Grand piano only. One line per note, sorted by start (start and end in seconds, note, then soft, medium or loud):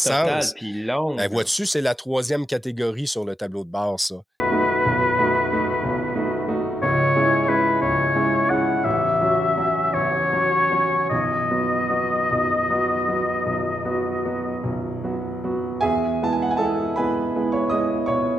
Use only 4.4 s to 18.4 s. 4.40 4.85 B0 medium
4.40 4.85 B1 medium
4.40 4.51 A3 soft
4.40 4.52 D#4 soft
4.40 4.52 F#4 medium
4.51 4.81 A3 soft
4.51 4.82 D#4 soft
4.51 4.82 F#4 soft
4.85 5.17 B0 medium
4.85 5.17 B1 medium
5.19 5.48 A3 soft
5.19 5.48 D#4 soft
5.19 5.49 F#4 soft
5.52 5.81 A3 soft
5.52 5.81 D#4 soft
5.52 5.81 F#4 medium
5.83 6.15 B0 medium
5.83 6.15 B1 soft
6.16 6.45 A3 soft
6.16 6.45 D#4 soft
6.16 6.46 F#4 soft
6.48 6.78 A3 soft
6.48 6.79 D#4 soft
6.48 6.79 F#4 soft
6.82 7.15 C#1 soft
6.82 7.15 C#2 medium
7.16 7.46 G#3 soft
7.16 7.46 C#4 soft
7.16 7.46 E4 soft
7.49 7.78 G#3 soft
7.49 7.79 C#4 soft
7.49 7.79 E4 soft
7.81 8.14 C#1 soft
7.81 8.14 C#2 soft
8.15 8.47 G#3 soft
8.15 8.47 C#4 soft
8.15 8.47 E4 soft
8.50 8.82 G#3 soft
8.50 8.82 C#4 soft
8.50 8.82 E4 soft
8.85 9.19 A0 soft
8.85 9.19 A1 medium
9.21 9.54 F#3 soft
9.21 9.53 C#4 soft
9.21 9.54 F#4 soft
9.58 9.91 F#3 soft
9.58 9.91 C#4 soft
9.58 9.91 F#4 soft
9.94 10.31 A0 soft
9.94 10.31 A1 soft
10.33 10.68 F#3 soft
10.33 10.68 C#4 soft
10.33 10.68 F#4 soft
10.72 11.07 F#3 soft
10.72 11.07 C#4 soft
10.72 11.07 F#4 soft
11.11 11.50 B0 soft
11.11 11.49 B1 soft
11.50 11.86 F#3 soft
11.50 11.87 B3 soft
11.50 11.87 F#4 soft
11.90 12.26 F#3 soft
11.90 12.26 B3 soft
11.90 12.27 F#4 soft
12.31 12.69 B0 soft
12.31 12.69 B1 soft
12.70 13.05 F#3 soft
12.70 13.05 B3 soft
12.70 13.05 F#4 soft
13.08 13.42 F#3 soft
13.08 13.42 B3 soft
13.08 13.43 F#4 soft
13.46 13.84 B0 soft
13.46 13.84 B1 soft
13.85 14.20 F#3 soft
13.85 14.21 B3 soft
13.85 14.21 F#4 soft
14.25 14.60 F#3 soft
14.25 14.60 B3 soft
14.25 14.60 F#4 soft
14.63 15.02 B0 soft
14.63 15.02 B1 soft
15.04 15.39 F#3 soft
15.04 15.39 B3 soft
15.04 15.40 F#4 soft
15.44 15.79 F#3 soft
15.44 15.79 B3 soft
15.44 15.79 F#4 soft
15.81 16.20 E2 soft
15.81 16.20 G#4 medium
15.81 16.19 E5 medium
15.81 16.22 G#5 medium
16.22 16.56 G#3 soft
16.22 16.57 B3 soft
16.22 16.57 E4 soft
16.22 16.32 A5 medium
16.33 16.42 G#5 medium
16.42 16.51 F#5 medium
16.51 16.60 G#5 medium
16.57 16.94 G#3 soft
16.57 16.94 B3 soft
16.57 16.94 E4 soft
16.57 16.94 A4 medium
16.57 16.96 A5 medium
16.96 17.31 G#3 soft
16.96 17.32 B3 soft
16.96 17.32 E4 soft
16.96 17.49 B4 medium
16.96 17.49 G#5 medium
16.96 17.52 B5 medium
17.36 17.69 G#3 soft
17.36 17.69 B3 soft
17.36 17.69 E4 soft
17.52 17.71 C#5 soft
17.52 17.71 C#6 medium
17.69 18.05 G#3 soft
17.69 18.05 B3 soft
17.69 18.06 E4 soft
17.69 18.06 D#5 medium
17.69 18.08 D#6 medium
18.06 18.38 B2 soft
18.06 18.38 C#5 medium
18.06 18.38 C#6 medium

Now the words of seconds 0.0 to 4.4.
totales, puis longues. Ben, vois-tu, c'est la troisième catégorie sur le tableau de bord, ça.